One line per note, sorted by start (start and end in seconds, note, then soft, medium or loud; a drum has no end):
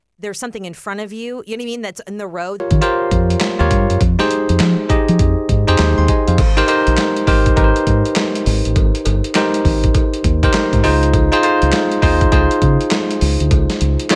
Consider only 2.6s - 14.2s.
2.60 2.71 F4 medium
2.60 2.71 G4 medium
2.60 2.71 A#4 medium
2.60 2.71 C#5 loud
2.71 2.79 D#3 medium
2.71 kick medium
2.71 closed hi-hat medium
2.81 3.39 F4 medium
2.81 3.39 G4 medium
2.81 3.39 A#4 medium
2.81 3.39 C5 loud
2.81 closed hi-hat medium
3.11 3.34 F2 medium
3.11 kick medium
3.11 closed hi-hat medium
3.30 closed hi-hat medium
3.40 snare loud
3.40 clap medium
3.40 closed hi-hat medium
3.59 3.68 D#2 loud
3.59 4.00 F4 medium
3.59 4.00 G4 medium
3.59 4.01 A#4 medium
3.59 4.01 C#5 loud
3.71 3.85 G2 medium
3.71 kick medium
3.71 closed hi-hat medium
3.90 3.98 F#2 medium
3.90 closed hi-hat medium
4.01 4.15 F2 loud
4.01 kick loud
4.01 closed hi-hat medium
4.19 4.74 D#4 loud
4.19 4.74 G4 medium
4.19 4.75 G#4 medium
4.19 4.75 C5 loud
4.19 snare medium
4.31 closed hi-hat medium
4.49 4.58 F2 medium
4.49 closed hi-hat medium
4.60 4.74 F3 loud
4.60 snare loud
4.60 clap medium
4.60 closed hi-hat medium
4.89 5.46 D#4 medium
4.89 5.47 G4 medium
4.89 5.47 G#4 medium
4.89 5.47 D#5 medium
4.89 muted fingered electric bass stroke soft
4.89 kick medium
4.89 closed hi-hat medium
5.08 5.17 F3 medium
5.08 closed hi-hat soft
5.19 5.34 F2 medium
5.19 kick loud
5.19 closed hi-hat medium
5.49 5.63 G#2 loud
5.49 kick medium
5.49 closed hi-hat medium
5.67 5.76 F2 medium
5.67 6.09 D#4 medium
5.67 6.09 G4 medium
5.67 6.09 G#4 medium
5.67 5.79 C5 loud
5.67 closed hi-hat soft
5.78 5.93 D#2 medium
5.78 snare loud
5.78 clap medium
5.78 closed hi-hat medium
5.98 6.06 D#2 medium
5.98 6.08 G5 medium
5.98 6.08 C6 medium
6.08 6.27 D#5 medium
6.08 6.27 G#5 medium
6.08 kick medium
6.08 closed hi-hat medium
6.28 6.36 F2 medium
6.28 6.56 C5 medium
6.28 6.56 F5 medium
6.28 closed hi-hat medium
6.38 6.61 G#1 loud
6.38 kick loud
6.38 closed hi-hat medium
6.38 crash medium
6.38 cowbell medium
6.57 6.65 D#4 loud
6.57 6.65 G4 medium
6.57 6.66 A#4 medium
6.57 6.66 C5 loud
6.57 closed hi-hat medium
6.68 7.16 D#4 medium
6.68 7.17 G4 medium
6.68 7.17 A#4 medium
6.68 7.17 C5 loud
6.68 closed hi-hat medium
6.68 cowbell medium
6.87 6.95 A#1 medium
6.87 closed hi-hat medium
6.97 snare loud
6.97 clap medium
6.97 closed hi-hat medium
6.97 cowbell medium
7.16 closed hi-hat medium
7.27 7.50 G#1 medium
7.27 7.52 D#4 medium
7.27 7.52 G4 medium
7.27 7.52 A#4 medium
7.27 7.52 C5 medium
7.27 kick medium
7.27 open hi-hat medium
7.46 kick medium
7.46 closed hi-hat medium
7.56 7.71 G#1 medium
7.56 8.47 D#4 medium
7.56 8.47 G4 medium
7.56 8.47 A#4 medium
7.56 7.66 B4 medium
7.56 kick loud
7.56 closed hi-hat medium
7.56 cowbell medium
7.64 8.50 C5 medium
7.76 closed hi-hat medium
7.87 8.01 G#2 loud
7.87 kick medium
7.87 closed hi-hat medium
8.05 closed hi-hat soft
8.16 snare loud
8.16 clap medium
8.16 closed hi-hat medium
8.16 cowbell medium
8.35 closed hi-hat medium
8.46 8.60 G#1 loud
8.46 open hi-hat medium
8.65 8.73 A1 medium
8.65 closed hi-hat medium
8.76 8.90 G#1 loud
8.76 kick loud
8.76 closed hi-hat medium
8.76 cowbell medium
8.95 closed hi-hat medium
9.05 9.20 G1 medium
9.05 closed hi-hat medium
9.05 cowbell medium
9.24 closed hi-hat medium
9.35 10.16 D#4 medium
9.35 10.17 G4 medium
9.35 10.17 A#4 medium
9.35 10.17 C5 medium
9.35 snare loud
9.35 clap medium
9.35 closed hi-hat medium
9.35 cowbell medium
9.54 closed hi-hat medium
9.65 9.87 G#1 medium
9.65 kick medium
9.65 open hi-hat medium
9.84 kick medium
9.84 closed hi-hat medium
9.94 kick loud
9.94 closed hi-hat medium
9.94 cowbell medium
10.14 closed hi-hat medium
10.24 10.47 D#2 loud
10.24 kick medium
10.24 closed hi-hat medium
10.43 10.76 D#4 medium
10.43 10.76 G4 medium
10.43 10.76 A#4 medium
10.43 10.76 C5 loud
10.43 kick medium
10.43 closed hi-hat soft
10.53 snare loud
10.53 clap medium
10.53 closed hi-hat medium
10.53 cowbell medium
10.73 10.81 G#2 loud
10.73 kick medium
10.73 closed hi-hat medium
10.83 11.29 C#2 loud
10.83 11.21 D#4 loud
10.83 11.21 F4 medium
10.83 11.21 G#4 medium
10.83 11.21 C5 loud
10.83 open hi-hat medium
11.03 closed hi-hat medium
11.14 kick loud
11.14 closed hi-hat medium
11.14 cowbell medium
11.32 11.40 D#4 loud
11.32 11.41 F4 medium
11.32 11.41 G#4 medium
11.32 11.41 C5 loud
11.32 closed hi-hat medium
11.43 11.92 D#4 medium
11.43 11.92 F4 medium
11.43 11.92 G#4 medium
11.43 11.92 C5 medium
11.43 closed hi-hat medium
11.43 cowbell medium
11.62 11.70 C#2 medium
11.62 closed hi-hat medium
11.72 snare loud
11.72 clap medium
11.72 closed hi-hat medium
11.72 cowbell medium
11.91 closed hi-hat soft
12.02 12.25 D#2 medium
12.02 12.27 D#4 medium
12.02 12.27 F4 medium
12.02 12.27 G#4 medium
12.02 12.27 C5 medium
12.02 kick medium
12.02 open hi-hat medium
12.21 kick medium
12.21 closed hi-hat medium
12.32 12.47 C#2 medium
12.32 13.22 D#4 medium
12.32 13.22 F4 medium
12.32 13.22 G#4 medium
12.32 13.23 C5 medium
12.32 kick loud
12.32 closed hi-hat medium
12.32 cowbell medium
12.51 closed hi-hat medium
12.62 12.76 C#3 loud
12.62 kick medium
12.62 closed hi-hat medium
12.81 closed hi-hat soft
12.91 snare loud
12.91 clap medium
12.91 closed hi-hat medium
12.91 cowbell medium
13.11 closed hi-hat medium
13.21 13.36 C#2 loud
13.21 open hi-hat medium
13.40 13.49 D2 loud
13.40 closed hi-hat medium
13.51 13.65 C#2 loud
13.51 kick loud
13.51 closed hi-hat medium
13.51 cowbell medium
13.70 snare medium
13.70 closed hi-hat medium
13.81 13.95 C#2 medium
13.81 closed hi-hat medium
13.99 closed hi-hat medium
14.10 14.15 D#4 medium
14.10 14.15 F4 medium
14.10 14.15 G#4 medium
14.10 14.15 C#5 loud
14.10 snare loud
14.10 clap medium
14.10 closed hi-hat medium
14.10 cowbell medium